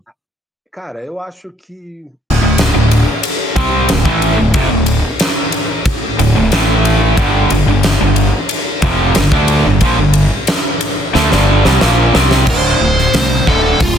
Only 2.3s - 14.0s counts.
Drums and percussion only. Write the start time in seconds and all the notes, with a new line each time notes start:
2.58 snare, ride
2.91 ride
3.23 ride
3.56 kick, ride
3.89 snare, ride
4.05 kick
4.22 ride
4.54 kick, ride
4.86 ride
5.20 snare, ride
5.52 ride
5.85 kick, ride
6.19 ride
6.52 snare, ride
6.85 ride
7.17 kick, ride
7.50 ride
7.83 snare, ride
8.16 ride
8.49 ride
8.82 kick, ride
9.15 snare, ride
9.32 kick
9.48 ride
9.81 kick, ride
10.13 ride
10.47 snare, ride
10.81 ride
11.15 snare
11.32 snare
11.65 snare
11.81 snare
12.15 snare
12.31 snare
12.47 kick, crash
12.99 snare
13.14 snare, open hi-hat
13.47 kick
13.80 kick, open hi-hat